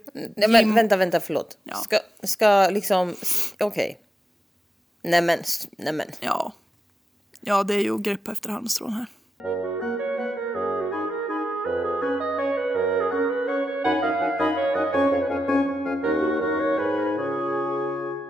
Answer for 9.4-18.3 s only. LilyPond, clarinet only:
\new Staff \with { instrumentName = "Clarinet" } { \time 3/4 \key fis \major \tempo 4 = 163 ais'8 fis'8 ais'8 cis''8 b'8 ais'8 | \tuplet 3/2 { gis'4 fis'8 } gis'8 ais'8 gis'4 | b'8 gis'8 b'8 dis''8 cis''8 b'8 | \tuplet 3/2 { ais'4 gis'8 } ais'8 b'8 cis''8 cis''8 |
fis''8 eis''4 dis''8 cis''8 dis''8 | cis''8. b'16 cis''4 r4 | ais'8 fis'8 ais'8 cis''8 b'8 ais'8 | gis'2~ gis'8 r8 | }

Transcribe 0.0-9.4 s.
Nej, men Jim- vänta, vänta, förlåt. Ja. Ska, ska liksom, okej. Nej men, nej men. Ja. Ja, det är ju att greppa efter halmstrån här.